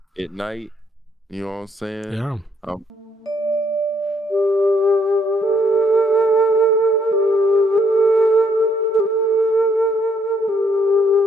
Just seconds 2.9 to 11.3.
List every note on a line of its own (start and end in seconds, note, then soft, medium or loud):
3.26 11.26 D5 soft
4.31 5.44 G4 medium
5.43 7.14 A4 medium
7.12 7.80 G4 medium
7.78 8.68 A4 loud
8.94 9.01 A4 medium
9.00 9.08 G4 medium
9.06 10.40 A4 medium
10.40 10.50 A4 medium
10.49 11.26 G4 medium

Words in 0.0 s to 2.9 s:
at night, you know what I'm saying? Yeah. I'm